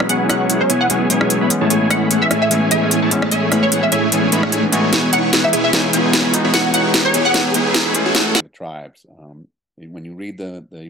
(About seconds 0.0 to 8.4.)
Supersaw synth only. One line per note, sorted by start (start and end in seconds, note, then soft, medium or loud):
0.00 0.07 B3 medium
0.00 0.07 E4 medium
0.00 0.07 G#4 medium
0.00 0.07 C#5 medium
0.00 0.07 B5 medium
0.09 0.27 B3 medium
0.09 0.27 E4 medium
0.09 0.27 G#4 medium
0.09 0.27 C#5 medium
0.09 0.27 G#5 medium
0.29 0.47 B3 medium
0.29 0.47 E4 medium
0.29 0.47 G#4 medium
0.29 0.47 C#5 medium
0.29 0.47 C#6 medium
0.49 0.61 B3 medium
0.49 0.61 E4 medium
0.49 0.61 G#4 medium
0.49 0.61 C#5 medium
0.49 0.61 F#5 medium
0.70 0.88 B3 loud
0.70 0.88 E4 medium
0.70 0.88 G#4 medium
0.70 0.88 C#5 medium
0.70 0.88 G#5 loud
0.90 1.08 B3 medium
0.90 1.08 E4 medium
0.90 1.08 G#4 medium
0.90 1.08 C#5 medium
0.90 1.08 G#5 medium
1.10 1.38 B3 medium
1.10 1.38 E4 medium
1.10 1.38 G#4 medium
1.10 1.38 C#5 medium
1.10 1.38 G#5 loud
1.41 1.49 B3 medium
1.41 1.49 E4 medium
1.41 1.49 G#4 medium
1.41 1.49 C#5 medium
1.41 1.49 B5 medium
1.61 1.68 A3 medium
1.61 1.68 E4 medium
1.61 1.68 G#4 medium
1.61 1.68 C#5 medium
1.61 1.68 A5 loud
1.70 1.88 A3 medium
1.70 1.88 E4 medium
1.70 1.88 G#4 medium
1.70 1.88 C#5 medium
1.70 1.88 G#5 medium
1.90 2.08 A3 medium
1.90 2.08 E4 medium
1.90 2.08 G#4 medium
1.90 2.08 C#5 medium
1.90 2.08 B5 loud
2.11 2.22 A3 medium
2.11 2.22 E4 medium
2.11 2.22 G#4 medium
2.11 2.22 C#5 medium
2.11 2.22 F#5 medium
2.31 2.49 A3 medium
2.31 2.49 E4 medium
2.31 2.49 G#4 medium
2.31 2.49 C#5 medium
2.31 2.49 G#5 loud
2.51 2.69 A3 medium
2.51 2.69 E4 medium
2.51 2.69 G#4 medium
2.51 2.69 C#5 medium
2.51 2.69 G#5 medium
2.71 3.00 A3 medium
2.71 3.00 E4 medium
2.71 3.00 G#4 medium
2.71 3.00 C#5 medium
2.71 3.00 G#5 loud
3.02 3.12 A3 medium
3.02 3.12 E4 medium
3.02 3.12 G#4 medium
3.02 3.12 C#5 medium
3.02 3.12 A5 medium
3.22 3.29 A3 medium
3.22 3.29 E4 medium
3.22 3.29 G#4 medium
3.22 3.29 C#5 medium
3.22 3.29 A5 loud
3.32 3.49 A3 medium
3.32 3.49 E4 medium
3.32 3.49 G#4 medium
3.32 3.49 C#5 medium
3.32 3.50 G#5 medium
3.52 3.70 A3 medium
3.52 3.70 E4 medium
3.52 3.70 G#4 medium
3.52 3.70 C#5 medium
3.52 3.70 B5 loud
3.72 3.83 A3 medium
3.72 3.83 E4 medium
3.72 3.83 G#4 medium
3.72 3.83 C#5 medium
3.72 3.83 F#5 medium
3.92 4.10 A3 loud
3.92 4.10 E4 medium
3.92 4.10 G#4 medium
3.92 4.10 C#5 medium
3.92 4.10 G#5 loud
4.12 4.30 A3 medium
4.12 4.30 E4 medium
4.12 4.30 G#4 medium
4.12 4.30 C#5 medium
4.12 4.30 G#5 medium
4.32 4.42 A3 loud
4.32 4.42 E4 medium
4.32 4.42 G#4 medium
4.32 4.42 C#5 medium
4.32 4.42 B5 loud
4.43 4.51 A3 medium
4.43 4.51 E4 medium
4.43 4.51 G#4 medium
4.43 4.51 C#5 medium
4.43 4.51 F#5 loud
4.52 4.64 A3 loud
4.52 4.64 E4 loud
4.52 4.64 G#4 loud
4.52 4.64 C#5 medium
4.52 4.64 G#5 loud
4.72 4.90 A3 medium
4.72 4.90 E4 medium
4.72 4.90 G#4 medium
4.72 4.90 C#5 medium
4.72 4.90 G#5 loud
4.93 5.11 B3 medium
4.93 5.11 E4 medium
4.93 5.11 G#4 medium
4.93 5.11 G#5 loud
5.13 5.31 B3 medium
5.13 5.31 E4 medium
5.13 5.31 G#4 medium
5.13 5.31 C#5 medium
5.13 5.31 C#6 medium
5.33 5.44 B3 medium
5.33 5.44 E4 medium
5.33 5.44 G#4 medium
5.33 5.44 C#5 medium
5.33 5.44 F#5 medium
5.53 5.71 B3 loud
5.53 5.71 E4 medium
5.53 5.71 G#4 medium
5.53 5.71 C#5 medium
5.53 5.71 G#5 loud
5.73 5.91 B3 medium
5.73 5.91 E4 medium
5.73 5.91 G#4 medium
5.73 5.91 C#5 medium
5.73 5.91 G#5 medium
5.93 6.22 B3 medium
5.93 6.22 E4 medium
5.93 6.22 G#4 medium
5.93 6.22 C#5 medium
5.93 6.22 G#5 loud
6.24 6.34 B3 medium
6.24 6.34 E4 medium
6.24 6.34 G#4 medium
6.24 6.34 C#5 medium
6.24 6.34 B5 medium
6.44 6.51 B3 medium
6.44 6.51 E4 medium
6.44 6.51 G#4 medium
6.44 6.51 C#5 medium
6.44 6.51 B5 loud
6.54 6.72 B3 medium
6.54 6.72 E4 medium
6.54 6.72 G#4 medium
6.54 6.72 C#5 medium
6.54 6.72 G#5 loud
6.74 6.92 B3 medium
6.74 6.92 E4 medium
6.74 6.92 G#4 medium
6.74 6.92 C#5 medium
6.74 6.92 C#6 medium
6.94 7.05 B3 medium
6.94 7.05 E4 medium
6.94 7.05 G#4 medium
6.94 7.05 C#5 medium
6.94 7.05 F#5 medium
7.14 7.32 B3 loud
7.14 7.32 E4 medium
7.14 7.32 G#4 medium
7.14 7.32 C#5 medium
7.14 7.32 G#5 loud
7.34 7.52 B3 medium
7.34 7.52 E4 medium
7.34 7.52 G#4 medium
7.34 7.52 C#5 medium
7.34 7.52 G#5 loud
7.54 7.83 B3 medium
7.54 7.83 E4 medium
7.54 7.83 G#4 medium
7.54 7.83 C#5 medium
7.54 7.83 G#5 loud
7.85 7.94 B3 medium
7.85 7.94 E4 medium
7.85 7.94 G#4 medium
7.85 7.94 C#5 medium
7.85 7.94 B5 medium
8.06 8.13 A3 medium
8.06 8.13 E4 medium
8.06 8.13 F#4 medium
8.06 8.13 C#5 medium
8.06 8.13 G#5 loud
8.15 8.33 A3 medium
8.15 8.33 E4 medium
8.15 8.33 F#4 medium
8.15 8.33 F#5 medium
8.35 8.40 A3 medium
8.35 8.40 E4 medium
8.35 8.40 F#4 medium
8.35 8.40 C#5 medium
8.35 8.40 A5 medium